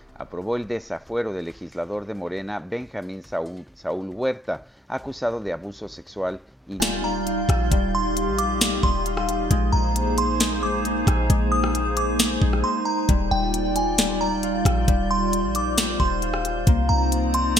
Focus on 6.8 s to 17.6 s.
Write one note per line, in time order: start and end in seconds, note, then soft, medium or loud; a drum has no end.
6.80 7.45 D#1 loud
6.80 9.47 G3 medium
6.80 7.03 G3 medium
6.80 8.18 D#4 medium
6.80 16.63 D#4 medium
6.80 7.70 F4 medium
6.80 9.47 F4 medium
6.80 7.70 D5 medium
6.80 9.47 F5 medium
6.80 7.02 G#5 medium
6.80 9.47 G6 medium
6.80 snare loud
6.80 closed hi-hat medium
7.04 7.71 G3 medium
7.04 7.25 A#5 medium
7.27 9.06 F4 medium
7.27 closed hi-hat medium
7.49 7.70 A#1 loud
7.49 kick medium
7.49 cross-stick loud
7.49 closed hi-hat medium
7.72 8.29 D#1 loud
7.72 8.60 G3 loud
7.72 9.49 G4 medium
7.72 9.49 D#5 medium
7.72 kick loud
7.72 closed hi-hat medium
7.95 8.36 C6 medium
8.17 closed hi-hat medium
8.28 8.81 A#1 loud
8.38 8.81 D6 medium
8.38 closed hi-hat medium
8.61 8.82 G3 medium
8.61 snare loud
8.61 closed hi-hat medium
8.83 9.48 D#1 loud
8.83 9.56 G3 medium
8.83 9.05 C6 medium
8.83 kick loud
9.06 11.58 F4 medium
9.06 closed hi-hat medium
9.17 cross-stick loud
9.29 closed hi-hat medium
9.51 9.72 A#1 loud
9.51 10.39 G#3 loud
9.51 13.05 A#3 medium
9.51 13.05 D#4 medium
9.51 13.05 G#4 medium
9.51 13.05 C5 medium
9.51 13.05 G#5 medium
9.51 kick loud
9.51 closed hi-hat medium
9.72 11.03 A#1 loud
9.72 10.15 A#5 medium
9.96 closed hi-hat medium
10.18 10.60 C6 medium
10.18 closed hi-hat medium
10.40 10.61 G#3 loud
10.40 snare loud
10.40 closed hi-hat medium
10.63 11.28 G#3 medium
10.63 10.84 D6 medium
10.85 12.63 D#4 medium
10.85 closed hi-hat medium
11.07 11.29 A#1 loud
11.07 kick medium
11.07 cross-stick medium
11.07 closed hi-hat medium
11.30 12.38 A#1 loud
11.30 12.18 G#3 loud
11.30 kick loud
11.30 closed hi-hat medium
11.52 11.94 D#6 medium
11.64 cross-stick loud
11.75 closed hi-hat medium
11.97 12.18 D6 medium
11.97 closed hi-hat medium
12.19 12.40 G#3 medium
12.19 snare loud
12.19 closed hi-hat medium
12.42 12.63 A#1 loud
12.42 13.14 G#3 medium
12.42 kick loud
12.53 cross-stick medium
12.64 15.34 D#4 medium
12.64 12.85 C6 medium
12.85 13.07 A#5 medium
13.09 13.30 D#1 loud
13.09 13.97 G3 loud
13.09 16.64 G3 medium
13.09 16.63 F4 medium
13.09 16.64 F4 medium
13.09 14.86 D5 medium
13.09 16.64 D5 medium
13.09 16.63 G6 medium
13.09 kick loud
13.09 closed hi-hat medium
13.31 14.62 D#1 loud
13.31 13.73 G5 medium
13.54 closed hi-hat medium
13.76 14.18 G#5 medium
13.76 closed hi-hat medium
13.98 14.20 G3 medium
13.98 snare loud
13.98 closed hi-hat medium
14.21 14.87 G3 medium
14.21 14.42 A#5 medium
14.43 16.22 F4 medium
14.43 closed hi-hat medium
14.65 14.87 A#1 loud
14.65 kick medium
14.65 cross-stick loud
14.65 closed hi-hat medium
14.88 15.45 D#1 loud
14.88 15.77 G3 loud
14.88 16.65 C5 medium
14.88 kick loud
14.88 closed hi-hat medium
15.11 15.53 C6 medium
15.33 closed hi-hat medium
15.44 15.97 A#1 loud
15.55 15.98 D6 medium
15.55 closed hi-hat medium
15.78 15.99 G3 medium
15.78 snare loud
15.78 closed hi-hat medium
16.00 16.64 D#1 loud
16.00 16.72 G3 medium
16.00 16.21 C6 medium
16.00 kick loud
16.22 17.60 F4 medium
16.22 closed hi-hat medium
16.34 cross-stick loud
16.45 closed hi-hat medium
16.67 16.89 C2 loud
16.67 17.60 A#3 medium
16.67 17.57 A#3 loud
16.67 17.60 C4 medium
16.67 17.60 D#4 medium
16.67 17.60 C5 medium
16.67 17.60 D5 medium
16.67 17.60 A#5 medium
16.67 kick loud
16.67 closed hi-hat medium
16.89 17.60 C2 loud
16.89 17.31 A#5 medium
17.12 closed hi-hat medium
17.34 17.60 C6 medium
17.34 closed hi-hat medium
17.56 closed hi-hat medium